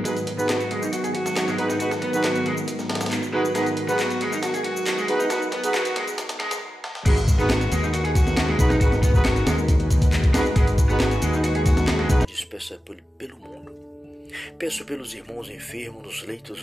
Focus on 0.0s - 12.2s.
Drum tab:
CC |--------------------------------|--------------------------------|--------------------------------|--------------------------------|
HH |x-x-x---x-x-x---x-x-x---x---x---|x---x---x-x-x---x---xxxxx-------|x-x-x---x-x-x---x-x-x---x---x---|x---x-x-x-x-x-x-x-x-x-x---------|
SH |x-x---x-x-x---x-x-x---x-x-x---x-|x-x---x-x-x---x-x-x---x-x-x---x-|x-x---x-x-x---x-x-x---x-x-x---x-|x-x---x-x-x---x-x-x---x---------|
CP |--------x---------------x-------|--------x---------------x-------|--------x---------------x-------|--------x-----------------------|
SD |--------o-------------o-o-o---o-|--o-----o---------o-oooo--------|o-------o-------o-------o-------|o---o---o---o---o-o-o-o-----o-o-|
BD |o---o---------------o-------o---|o---o-o---------o---------o-----|--------------------------------|--------------------------------|

CC |x-------------------------------|--------------------------------|--------------------------------|
HH |x-x-x---x-x-x---x-x-x---x---x---|x---x---x-x-x---x-x-x-x-x-x-o---|x-x-x---x-x-x---x-x-x---x---x---|
SH |x-x-x-x-x-x-x-x-x---x-x-x---x-x-|x-x-x-x-x-x-x-x-x---x-x-x---x-x-|x-x-x-x-x-x-x-x-x---x-x-x---x-x-|
CP |--------x---------------x-------|--------x---------------x-------|--------x---------------x-------|
SD |--------o-------------o-o-o---o-|--o-----o---o---------------o---|--------o-------------o-o-o---o-|
BD |o---o---------------o-------o---|o---o-o---------o---o-o---o-----|o---o---------------o-------o---|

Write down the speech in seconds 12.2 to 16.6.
dispersa pelo mundo. Peço pelos irmãos enfermos nos leitos